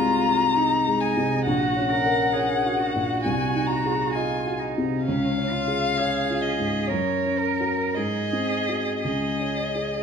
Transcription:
Already playing: C2 C3 D#4 F4 G#4 A#5
0.00 G#3
0.27 G#4
0.56 D#4
0.87 G#3
1.00 G#5
1.17 C3
1.45 A#1 F#4 F#5
1.76 C#4
1.89 A#4
2.05 A#4
2.33 G#4 C#5
2.66 F#4
2.79 F#4
2.96 A#2
3.23 C2 G#5
3.55 D#4
3.67 A#5
3.85 G#4
4.13 F4 D#5 G#5
4.46 F#4
4.59 D#4
4.78 C3
5.05 C#2 C#4 F5
5.38 C#4
5.51 F4
5.68 G#4
5.97 G#4 C#5
6.30 F4
6.42 D#5
6.59 G#2
6.88 F#2 A#4 C#5
7.25 C#4
7.38 A#4
7.60 F#4 A#4
7.95 G#2 G#4 D#5
8.33 C4
8.68 F#4 G#4
9.00 G#4 D#5
9.04 C#2
9.40 C#4
9.75 G#4

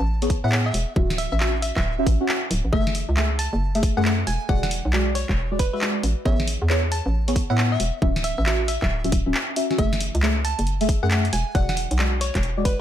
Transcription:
0.00 A1
0.22 B3 G#4 C#5, open hi-hat
0.30 kick, open hi-hat
0.44 A2 B3 G#4 E5 F#5
0.52 B3 G#4 C#5, clap
0.66 E5
0.74 E1, open hi-hat
0.96 D1 C#4 F#4 E5, kick
1.10 snare
1.18 E5, open hi-hat
1.32 A1 E5
1.40 C#4 F#4 E5, clap
1.62 E5, open hi-hat
1.76 D1 E5, kick, clap
1.99 C#4 F#4 E5
2.06 A1, kick, open hi-hat
2.21 C#4 F#4 F#5
2.29 C#4 F#4 E5, clap
2.51 D1, open hi-hat
2.65 A1
2.73 F#1 A3 G#4 E5, kick
2.87 snare
2.95 open hi-hat
3.09 C#2
3.17 A3 G#4 E5, clap
3.39 A5, open hi-hat
3.53 F#1
3.75 A3 G#4 E5, open hi-hat
3.83 kick, open hi-hat
3.97 F#2 A3 G#4 F#5
4.05 A3 G#4 E5, clap
4.27 E1 G#5, open hi-hat
4.49 E1 G#3 F#4 D5 F#5, kick
4.63 F#5, snare
4.71 open hi-hat
4.85 B1
4.93 G#3 F#4 D5, clap
5.15 C#5, open hi-hat
5.29 E1, kick, clap
5.51 G#3 F#4 D5
5.59 B4, kick, open hi-hat
5.73 G#3 F#4 B4 E5
5.81 G#3 F#4 D5, clap
6.03 A1, open hi-hat
6.25 A1 B3 G#4 C#5 E5, kick
6.40 snare
6.48 open hi-hat
6.62 E2
6.70 B3 G#4 C#5, clap
6.92 A5, open hi-hat
7.06 A1
7.28 B3 G#4 C#5, open hi-hat
7.36 kick, open hi-hat
7.50 A2 B3 G#4 E5 F#5
7.58 B3 G#4 C#5, clap
7.72 E5
7.80 E1, open hi-hat
8.02 D1 C#4 F#4 E5, kick
8.16 snare
8.24 E5, open hi-hat
8.38 A1 E5
8.46 C#4 F#4 E5, clap
8.68 E5, open hi-hat
8.82 D1 E5, kick, clap
9.04 D1 C#4 F#4 E5, open hi-hat
9.12 D1, kick, open hi-hat
9.26 D1 C#4 F#4 E5
9.34 clap
9.56 C#4 F#4 E5, open hi-hat
9.71 C#4 F#4 E5, snare
9.78 F#1 A3 G#4 E5, kick, closed hi-hat
9.93 snare
10.01 open hi-hat
10.15 C#2, closed hi-hat
10.23 A3 G#4 E5, clap
10.45 A5, open hi-hat
10.59 F#1, closed hi-hat
10.67 closed hi-hat
10.81 A3 G#4 E5, open hi-hat
10.89 kick, open hi-hat
11.03 F#2 A3 G#4 F#5
11.11 A3 G#4 E5, clap, closed hi-hat
11.25 closed hi-hat
11.33 E1 G#5, open hi-hat
11.55 E1 G#3 F#4 D5 F#5, kick, closed hi-hat
11.69 F#5, snare
11.77 open hi-hat
11.91 B1, closed hi-hat
11.99 G#3 F#4 D5, clap
12.21 C#5, open hi-hat
12.35 E1, kick, clap, closed hi-hat
12.43 closed hi-hat
12.57 G#3 F#4 D5
12.65 B4, kick, open hi-hat

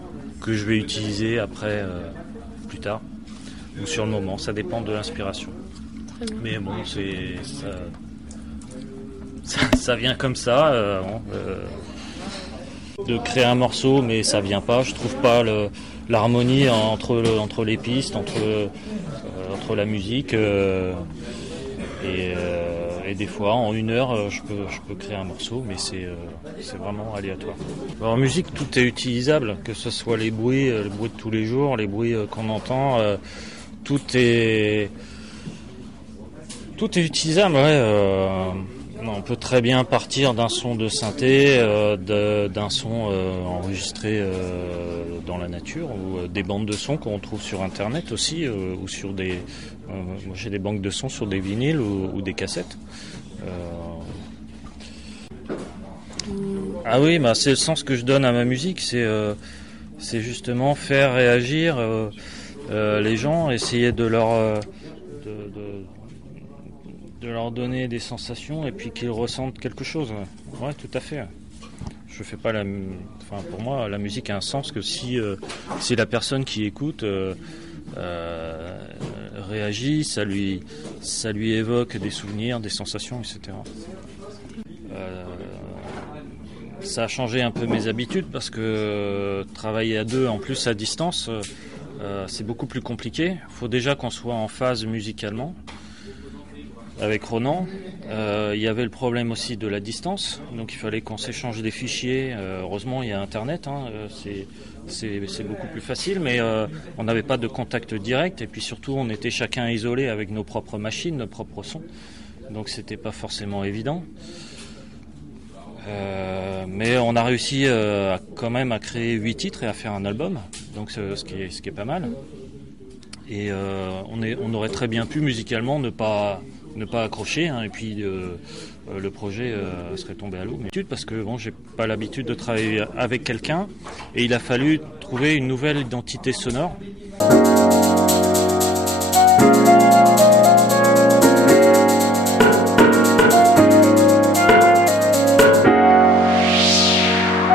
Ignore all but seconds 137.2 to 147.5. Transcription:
Already playing: G#2 A#3 C#4 D#4 F4 G#4 D#5
137.30 F#2 F#3 A#3 C#4 D#4 F#4 G#4, shaker
137.45 shaker
137.56 shaker
137.71 shaker
137.83 shaker
137.97 shaker
138.09 shaker
138.23 shaker
138.35 shaker
138.49 shaker
138.61 shaker
138.75 shaker
138.87 shaker
139.01 shaker
139.13 F#5, shaker
139.28 shaker
139.38 A#2 F3 G#3 A#3 C#4 F4 G#4 F5, shaker
139.54 shaker
139.65 F5, shaker
139.80 shaker
139.91 shaker
140.06 shaker
140.17 D#5, shaker
140.32 shaker
140.44 F5, shaker
140.58 shaker
140.70 C#5, shaker
140.84 shaker
140.96 shaker
141.10 shaker
141.22 A#3 C4 C#4 F4 A#4 C#5, shaker
141.37 shaker
141.47 G#2 F#3 A#3 C#4 D#4 F#4 G#4, shaker
141.62 shaker
141.74 shaker
141.89 shaker
142.00 shaker
142.15 shaker
142.26 shaker
142.40 cross-stick, shaker
142.52 shaker
142.66 shaker
142.78 A#3 C#4 D#4 F#4 A#4, cross-stick, shaker
142.93 shaker
143.05 shaker
143.19 cross-stick, shaker
143.31 F5, shaker
143.45 shaker
143.56 G#2 F3 A#3 C#4 D#4 F4 G#4 D#5, shaker
143.71 shaker
143.83 C#5, shaker
143.97 shaker
144.09 shaker
144.23 shaker
144.35 F5, shaker
144.49 cross-stick, shaker
144.61 shaker
144.75 shaker
144.87 D#5, shaker
145.01 shaker
145.13 C#5, shaker
145.27 shaker
145.39 cross-stick, shaker
145.54 shaker
145.64 F#2 F#3 A#3 C#4 D#4 F#4 G#4 F#5, noise sweep
147.49 F#5

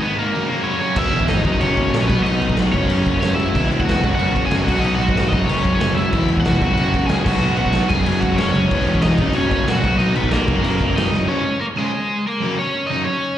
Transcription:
0.01 G#2 D#3 G#3 B3 D#4 B4
0.17 G#2 D#3 G#3 A#3 B3 D#4 A#4
0.32 F#2 C#3 F#3 A#3 C#4
0.48 F#2 C#3 F#3 A#3 C#4
0.64 F#2 C#3 F#3 A#3 C#4 C#5
0.81 F#2 C#3 F#3 A#3 C#4 C#5
0.95 E1 E2 B2 E3 G#3 E5, kick, crash
0.99 B3 E4 G#4
1.12 E1, crash
1.21 kick
1.28 G#1 D#4 D#5, snare, crash
1.45 F#1 F#2 C#3 F#3 A#3 C#4 F#4, kick, crash
1.60 F#1 C#4 C#5, crash
1.77 kick, crash
1.93 A#1 F#2 C#3 F#3 A#3 C#4 F#4, snare, crash
2.07 B1 B2 F#3 B3 B4, kick, crash
2.11 D#4 F#4
2.23 B1 D#4 D#5, crash
2.40 B1, crash
2.50 kick
2.56 B1 B2 F#3 B3 D#4, snare, crash
2.61 F#4
2.73 F#1 F#2 C#3 F#3 C#4 C#5, kick, crash
2.77 A#3 C#4 F#4
2.90 F#1, crash
3.06 F#1, kick, crash
3.20 F#1 F#2 C#4 C#5, snare, crash
3.24 C#3 F#3 A#3 C#4 F#4
3.35 F#1 E4 E5
3.40 crash
3.54 E1 E2 B2 E3 G#3 B3 E4, kick, crash
3.70 E1, crash
3.80 F#5, kick
3.85 E1 F#4, crash
3.89 snare
4.03 F#1 F#2 C#3 F#3 A#3 C#4 F#4, kick, crash
4.15 F#1 F#4 F#5
4.19 crash
4.36 kick, crash
4.46 F#1 G#5
4.51 F#2 C#3 F#3 A#3 C#4 G#4, snare, crash
4.55 F#4
4.64 B1 F#5, kick
4.68 B2 F#3 B3 D#4 F#4, crash
4.80 B1 D#5, crash
4.86 D#4
4.95 B1 F#5
5.00 F#4, crash
5.09 kick
5.14 G#1 B2, snare, crash
5.19 F#3 B3 D#4 F#4
5.28 F#1 D#5
5.33 F#2 C#3 F#3 A#3 C#4 D#4 F#4, kick, crash
5.45 F#1 C#5
5.49 C#4, crash
5.65 F#1, kick, crash
5.75 C#5
5.80 F#1 F#2 C#3 F#3 A#3 C#4 F#4, snare, crash
5.93 F#1 E5
5.97 E4, crash
6.12 E1 E2 B2 E3 G#3 B3 E4, kick, crash
6.28 E1, crash
6.37 F#5, kick
6.45 F1 F#4, snare, crash
6.61 F#1 F#2 C#3 F#3 A#3 C#4 F#4, kick, crash
6.74 F#1 F#5, crash
6.79 F#4
6.94 kick, crash
7.07 C#2 F#2 G#4 G#5, snare, crash
7.11 C#3 F#3 A#3 C#4 F#4
7.24 B1 B2 F#3 F#5, kick, crash
7.28 B3 D#4 F#4
7.43 B1, crash
7.57 B1 F#4 F#5, crash
7.66 kick
7.72 B1 B2 F#3, snare, crash
7.77 B3 D#4 F#4
7.89 F#1 F#2 C#3 F#3 G#5, kick, crash
7.93 A#3 C#4 F#4 G#4
8.05 F#1 G#4 G#5, crash
8.20 F#1 F#5, kick, crash
8.24 F#4
8.36 F#1 C#5, snare, crash
8.40 F#2 C#3 F#3 A#3 C#4 F#4
8.52 F#1 C#4 C#5, crash
8.71 E1 E2 B2 E3 G#3 B3 E4 G#4, kick, crash
8.85 E1, crash
8.95 kick
9.01 E1 D#4 D#5, snare, crash
9.18 F#1 F#2, kick, crash
9.22 C#3 F#3 A#3 C#4 F#4
9.33 F#1 C#4 C#5, crash
9.51 C#5, kick, crash
9.55 C#4
9.67 A#1 F#2 C#3 F#3 A#3 C#4 F#5, snare, crash
9.71 F#4
9.84 B1 B2 F#3 B3 D#4 F#4, kick, crash
9.98 B1 D#4 D#5, crash
10.15 B1 B3 B4, crash
10.24 kick
10.30 B1 B2 A#3 A#4, snare, crash
10.34 F#3 B3 D#4 F#4
10.48 F#1 F#2 C#3 F#3 A#3 C#4 F#4, kick, crash
10.61 F#1 A#3 A#4, crash
10.80 F#1, kick, crash
10.96 F#1 F#2 C#3 F#3 A#3 C#4 D#4 F#4 D#5, snare, crash
11.12 F#1, snare
11.28 C#3 F3 G#3 C#4 C#5
11.60 A#3 A#4
11.78 C#3 F3 G#3 C#4 G#4
12.27 A#3 A#4
12.42 F#2 C#3 F#3 A#3 C#4
12.59 C#4 C#5
12.87 F#2 D#4 D#5
12.91 C#3 F#3 A#3 C#4
13.05 C#4 C#5

